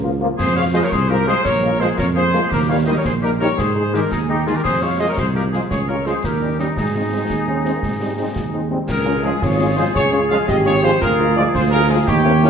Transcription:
Already playing: C#2
0.03 F3 A#3 F4
0.21 F3 A#3 F4
0.38 F2 G#4 C5, concert bass drum, snare, crash
0.56 F3 G#3 F4 C#5 F5
0.74 F3 G#3 F4 C5 D#5
0.83 A#4 C#5
0.90 C2 G#4 C5, concert bass drum, snare
1.09 F3 G#3 F4 G4 A#4
1.27 F3 G#3 F4 G#4 C5, snare
1.44 A#1 A#4 C#5, concert bass drum, snare
1.63 G#3 A#3 F4
1.79 F3 G#3 A#3 F4 G#4 C5, snare
1.97 F2 A#4 C#5, concert bass drum, snare
2.15 G#3 A#3 F4 G#4 C5
2.34 F3 G#3 A#3 F4, snare
2.50 D#2 G4 A#4, concert bass drum, snare
2.69 G3 A#3 D#4 C#5 F5
2.86 D#3 G3 A#3 D#4 C5 D#5
2.96 A#4 C#5
3.04 A#1 G#4 C5, concert bass drum, snare
3.22 G3 A#3 D#4 G4 A#4
3.40 D#3 G3 A#3 D#4 A#4 C#5, snare
3.58 G#2 G#4 C5, concert bass drum, snare
3.76 G#3 D#4
3.93 D#3 G#3 D#4 G4 A#4, snare
4.11 D#2 D#4 G#4, concert bass drum, snare
4.28 G#3 D#4 G4
4.46 D#3 G#3 D#4 F4 G#4, snare
4.55 G4 A#4
4.63 F2 G#4 C5, concert bass drum, snare, crash
4.82 G#3 F4 C#5 F5
5.00 F3 G#3 F4 C5 D#5
5.08 A#4 C#5
5.17 C2 G#4 C5, concert bass drum, snare
5.35 G#3 F4 G4 A#4
5.53 F3 G#3 F4 G#4 C5, snare
5.70 C#2 G#4 C#5, concert bass drum, snare
5.88 G#3 C#4 F4 A#4 C#5
6.06 F3 G#3 C#4 F4 G#4 C5, snare
6.23 D#2 G4 A#4, concert bass drum, snare
6.41 G3 C#4 D#4
6.58 G3 C#4 D#4 G4, snare
6.76 G#2 D#4 G#4, concert bass drum, snare
6.96 G#3 C4 D#4
7.12 G#3 C4 D#4
7.29 D#2 G#3, concert bass drum, snare
7.48 G#3 C4 C#4 D#4
7.65 G#3 C4 D#4, snare
7.74 A#3
7.82 G#2 G#3, concert bass drum, snare
8.00 G3 G#3 C4 D#4
8.17 G#3 C4 D#4
8.35 D#2 G#3, concert bass drum, snare
8.53 G#3 C4 D#4
8.71 G3 G#3 C4 D#4
8.88 C#2 F4 G#4 A#4, concert bass drum, snare, crash
9.06 G#3 C#4 F4
9.23 F3 G#3 C#4 F4 G#4
9.42 G#1 F4 C#5, concert bass drum, snare
9.59 G#3 C#4 F4
9.76 F3 G#3 C#4 F4 C5
9.94 C#2 G#4 C#5, concert bass drum, snare
10.12 G#3 C#4 F4 C#5
10.29 F3 G#3 C#4 F4 F5, snare
10.48 G#1 G4 D#5, concert bass drum, snare
10.65 G#3 C#4 F4 C#5, snare
10.83 F3 G#3 C#4 F4 C5, snare
11.01 D2 F4 G#4 A#4, concert bass drum, snare
11.19 G#3 F4
11.36 F3 G#3 F4 D5
11.53 D2 C5, concert bass drum, snare
11.71 G#3 F4 A#4
11.89 F3 G#3 F4 G#4
12.07 D#2 D#4 E4 G4 C#5, concert bass drum, snare
12.24 A#3 C4 C#4 E4
12.43 E3 A#3 C#4 E4, snare

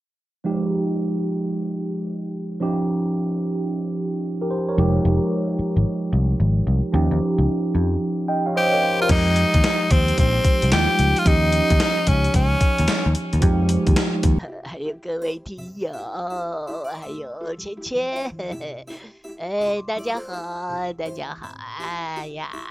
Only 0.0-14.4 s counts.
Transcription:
0.44 F3 G#3 D#4 G4
2.60 F3 C#4 D#4 G4
4.41 G4 A#4
4.51 C5
4.69 A#4 C#5
4.77 F1 F3 G#3 D#4 G4
5.05 F1
5.59 muted picked electric bass stroke
5.76 G#1
6.13 C2
6.40 G#1
6.67 C2
6.92 D#2 F3 C#4 D#4 G4
7.11 D#2
7.38 C#2
7.75 F2
8.28 D#5 G5
8.46 C#5 F5
8.56 G4 C5 D#5
8.73 A#4 C#5
8.83 C5
9.00 F4 G4 A#4
9.09 F2 F3 G#3 D#4 G4, kick, closed hi-hat, crash
9.36 closed hi-hat
9.54 D#2, kick, closed hi-hat
9.64 snare, closed hi-hat
9.91 D#2 C4, kick, closed hi-hat
10.08 closed hi-hat
10.18 A#1 C4, kick, closed hi-hat
10.45 kick, closed hi-hat
10.62 C2, closed hi-hat
10.71 D#2 F3 G3 D#4 F4 G4, snare, closed hi-hat
10.78 G#3
10.99 C#2, closed hi-hat
11.16 F4, closed hi-hat
11.25 D#2 F3 C#4 D#4 G4, kick, closed hi-hat
11.52 closed hi-hat
11.70 D#2, kick, closed hi-hat
11.80 snare, closed hi-hat
12.07 C#2 C#4, kick, closed hi-hat
12.24 closed hi-hat
12.34 C#2 C#4, kick, closed hi-hat
12.61 kick, closed hi-hat
12.78 D#2, closed hi-hat
12.88 muted picked electric bass stroke, snare, closed hi-hat
13.06 D#2
13.15 closed hi-hat
13.33 D#2, closed hi-hat
13.41 F2 F3 G#3 D#4 G4, kick, closed hi-hat
13.69 closed hi-hat
13.87 D#2, kick, closed hi-hat
13.96 snare, closed hi-hat
14.23 D#2, kick, closed hi-hat

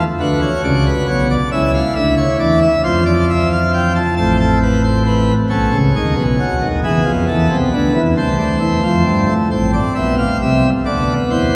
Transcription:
0.20 D2 D3 F#4 B4
0.42 C#5
0.64 C#2 C#3 D5
0.87 B4
1.08 B1 B2 C#5
1.30 D5
1.52 C#2 C#3 E4 E5
1.75 F5
1.96 D2 D3 E5
2.17 C#5
2.39 E2 E3 D5
2.62 E5
2.84 F2 F3 F4 C5
3.06 D5
3.30 E5
3.53 F5
3.74 G5
3.96 A5
4.17 A1 A2 C4 A5
4.40 A4
4.63 B4
4.84 C5
5.06 B4
5.49 B1 B2 C#4 A4
5.73 C#2 C#3
5.96 D#2 D#3 G#4
6.16 B1 B2
6.39 C#2 C#3 F#4
6.62 D#2 D#3
6.84 E2 E3 B3 G#4
7.05 F2 F3
7.28 E2 E3 A4
7.51 C2 C3
7.73 D2 D3 B4
7.94 E2 E3
8.16 C2 C3 A3 C5
8.38 D2 D3
8.60 E2 E3
8.83 F2 F3
9.06 G2 G3
9.29 A3
9.51 A1 A2 C4 C5
9.74 D5
9.95 B1 B2 E5
10.18 F5
10.41 C2 C3 E5
10.86 D2 D3 B3 D5
11.30 E2 E3 C5

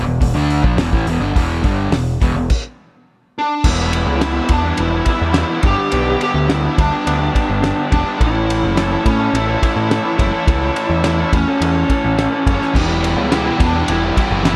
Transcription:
0.06 E1 E2 B2
0.20 E1 E2 B2, kick, open hi-hat
0.34 D2 D3 A3 D4
0.50 open hi-hat
0.63 A#1 A#2 F3, kick
0.76 E1 E2 B2, snare, open hi-hat
0.92 A1 A2 E3, kick
1.06 E1 E2 B2, open hi-hat
1.20 G1 G2 D3
1.36 E1 E2 B2 E3, kick, open hi-hat
1.64 G1 G2 D3 G3, kick, open hi-hat
1.90 E1 E2, snare, open hi-hat
1.94 B2
2.22 E1 E2 B2, kick, open hi-hat
2.35 E1 E2 B2
2.50 kick, crash
3.39 D4
3.64 E1 E2 B2 E3 G3 B3 E4, kick, crash
3.93 ride
4.07 C#2
4.20 E2 B2 E3 G3 B3 E4, snare, ride
4.33 E3 G3 B3 E4
4.48 E2 D4, muted overdriven electric guitar stroke, kick, ride
4.61 E3 G3 B3 E4
4.77 E1 E3 G3 B3 E4, ride
4.91 E3 G3 B3 E4
5.04 E3 G3 B3 E4, kick, ride
5.10 E4
5.21 E2
5.32 E2 B2 E3 G3 B3 E4, snare, ride
5.39 E4
5.48 E3 G3 B3 E4
5.61 G1 G2 D3 G3 B3 D4 G4, kick, ride
5.66 G4
5.76 G3 B3 D4 G4
5.90 B1 G2 D3 G3 B3 D4 G4, ride
6.21 G4, ride
6.34 D2
6.48 G2 D3 G3 B3 D4 E4 G4, snare, ride
6.64 G3 B3 D4 G4
6.77 D2 D4, muted overdriven electric guitar stroke, kick, ride
6.91 G3 B3 D4 G4
7.05 D2 G3 B3 D4 G4, ride
7.18 G3 B3 D4 G4
7.33 G3 B3 D4 G4, kick, ride
7.49 G1
7.61 G2 D3 G3 B3 D4 G4, snare, ride
7.76 G3 B3 D4 G4
7.90 E1 G3 B3 D4 G4, kick, ride
8.03 G3 B3 D4 G4
8.17 A1 A2 E3 A3 C#4 A4, kick, ride
8.23 E4
8.50 ride
8.63 F#1
8.76 A2 E3 A3 C#4 A4, snare, ride
8.91 A3 C#4 A4
9.03 A2, muted overdriven electric guitar stroke, kick, ride
9.08 C#4
9.19 A3 C#4 A4
9.33 A1 E3 A3 C#4 E4 A4, ride
9.47 A3 C#4 A4
9.61 E3 A3 C#4 E4 A4, kick, ride
9.76 A2
9.90 A2 E3 A3 C#4 A4, snare, ride
10.04 A3 C#4 A4
10.18 F#1 E3 A3 C#4 E4 A4, kick, ride
10.32 A3 C#4 A4
10.46 C#2 A2 E3 A3 C#4 A4, kick, ride
10.76 ride
10.90 E2
11.03 A2 E3 A3 C#4 E4 A4, snare, ride
11.19 A3 C#4 A4
11.32 E2 C#4, muted overdriven electric guitar stroke, kick, ride
11.48 A3 C#4 A4
11.61 E2 E3 A3 C#4 A4, ride
11.74 A3 C#4 A4
11.89 E3 A3 C#4 A4, kick, ride
12.04 A1
12.17 A2 E3 A3 C#4 A4, snare, ride
12.31 A3 C#4 A4
12.45 F#1 E3 A3 C#4 A4, kick, ride
12.50 C#4
12.59 A3 C#4 A4, snare
12.74 E1 E2 B2 E3 G3 B3 E4 G4, kick, crash
12.88 E3 G3 B3 G4
13.02 E3 G3 B3 G4, ride
13.17 C#2 E3 G3 B3 G4
13.32 E2 B2 E3 G3 B3 E4 G4, snare, ride
13.46 E3 G3 E4 G4
13.59 E2 E3 G3 B3 G4, muted overdriven electric guitar stroke, kick, ride
13.64 D4
13.74 E3 G3 B3 E4 G4
13.88 E1 E3 G3 E4 G4, ride
14.03 E3 G3 E4 G4
14.16 E3 G3 B3 E4 G4, kick, ride
14.29 F#1 E3 G3 B3 G4
14.45 E2 B2 E3 G3 B3 E4 G4, snare, ride

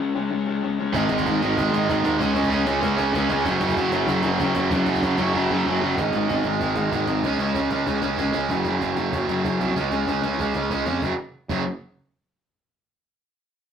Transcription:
0.00 C#3 G#3 C#4
0.15 C#3 G#3 C#4
0.31 C#3 G#3 C#4
0.48 C#3 G#3 C#4
0.64 C#3 G#3 C#4
0.79 C#3 G#3 C#4
0.94 G#1 G#2 D#3 G#3, cajon bass
1.09 G#1 G#2 D#3 G#3, cajon slap
1.18 cajon bass
1.25 G#1 G#2 D#3 G#3, cajon bass
1.42 G#1 G#2 D#3 G#3, cajon slap
1.57 G#1 G#2 D#3 G#3, cajon bass
1.72 G#1 G#2 D#3 G#3, cajon slap
1.88 G#1 G#2 D#3 G#3, cajon bass
2.04 D#2 G#2 D#3 G#3, cajon slap
2.19 C#2 C#3 G#3 C#4, cajon bass
2.35 C#2 C#3 G#3 C#4, cajon slap
2.44 cajon bass
2.51 C#2 C#3 G#3 C#4, cajon bass
2.66 C#2 C#3 G#3 C#4, cajon slap
2.82 C#2 C#3 G#3 C#4, cajon bass
2.98 C#2 C#3 G#3 C#4, cajon slap
3.14 C#2 C#3 G#3 C#4, cajon bass
3.29 C#2 C#3 G#3 C#4, cajon slap
3.44 F#1 F#2 C#3 F#3, cajon bass
3.61 F#1 F#2 C#3 F#3, cajon slap
3.69 cajon bass
3.76 F#1 F#2 C#3 F#3, cajon bass
3.92 F#1 F#2 C#3 F#3, cajon slap
4.07 F#1 F#2 C#3 F#3, cajon bass
4.23 F#1 F#2 C#3 F#3, cajon slap
4.39 F#1 F#2 C#3 F#3, cajon bass
4.55 F#1 F#2 C#3 F#3, cajon slap
4.71 F#1 F#2 C#3 F#3, cajon bass
4.86 F#1 F#2 C#3 F#3, cajon slap
4.95 cajon bass
5.02 F#1 F#2 C#3 F#3, cajon bass
5.18 F#1 F#2 C#3 F#3, cajon slap
5.35 F#1 F#2 C#3 F#3
5.50 F#1 F#2 C#3 F#3
5.66 F#1 F#2 C#3 F#3
5.82 F#1 F#2 C#3 F#3
5.97 G#1 G#2 D#3 G#3, cajon bass
6.12 G#1 G#2 D#3 G#3, cajon slap
6.29 G#1 G#2 D#3 G#3, cajon bass
6.44 G#1 G#2 D#3 G#3, cajon slap
6.60 G#1 G#2 D#3 G#3, cajon bass
6.75 G#1 G#2 D#3 G#3, cajon slap
6.92 G#1 G#2 D#3 G#3, cajon bass
7.07 G#1 G#2 D#3 G#3, cajon slap
7.23 C#2 C#3 G#3 C#4, cajon bass
7.39 C#2 C#3 G#3 C#4, cajon slap
7.55 C#2 C#3 G#3 C#4, cajon bass
7.71 C#2 C#3 G#3 C#4, cajon slap
7.86 C#2 C#3 G#3 C#4, cajon bass
8.02 C#2 C#3 G#3 C#4, cajon slap
8.18 C#2 C#3 G#3 C#4, cajon bass
8.33 C#2 C#3 G#3 C#4, cajon slap
8.49 F#1 F#2 C#3 F#3, cajon bass
8.63 F#1 F#2 C#3 F#3, cajon slap
8.68 F#2 C#3 F#3
8.81 F#1 F#2 C#3 F#3, cajon bass
8.97 F#1 F#2 C#3 F#3, cajon slap
9.12 F#1 F#2 C#3 F#3, cajon bass
9.28 F#1 F#2 C#3 F#3, cajon slap
9.45 F#1 F#2 C#3 F#3, cajon bass
9.60 C2 F#2 C#3 F#3, cajon slap
9.76 C#2 C#3 G#3 C#4, cajon bass
9.91 C#2 G#3 C#4, cajon slap
9.95 C#3
10.07 C#2 C#3 G#3 C#4, cajon bass
10.23 C#2 G#3 C#4, cajon slap
10.27 C#3
10.39 C#2 C#3 G#3 C#4, cajon bass
10.54 C#2 C#3 G#3 C#4, cajon slap
10.71 C#2 C#3 G#3 C#4, cajon bass
10.86 F2 C#3 G#3 C#4, cajon slap
11.02 F#1 F#2 C#3 F#3, cajon bass, cajon slap
11.49 F#1 F#2 C#3 F#3, cajon bass

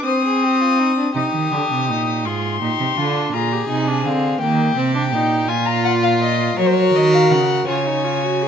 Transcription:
0.05 C4 C5 D#6
0.25 G#4
0.43 G4
0.61 F4
0.79 D#4
0.98 D4
1.15 C3 D#4 G4 D#6
1.34 D#3
1.51 D3 D4
1.72 C3
1.89 A#2 D#4
2.25 G#2 F4 G#4 C6
2.62 A#2 D#4 G4
2.80 C3
2.97 D3 D4 F4
3.33 A#2 F4 G#4 A#5
3.52 G4
3.69 C3 D#4 G#5
3.88 D4
4.05 D3 C4 F5
4.41 D#3 A#3 G4 G5
4.76 C3 C4
4.95 D4
5.12 A#2 D#4
5.48 A#2 F4 G#5
5.66 A#5
5.84 F#5
6.02 F5
6.21 D#5
6.57 F#3 F#4 A#4 C#5
6.66 C5
6.73 C#5
6.95 D#3 D#5
7.14 F5
7.31 C#3 F#5
7.67 C#3 F4 C#5 G#5
7.87 D#4
8.04 F4
8.23 F#4
8.43 G#4

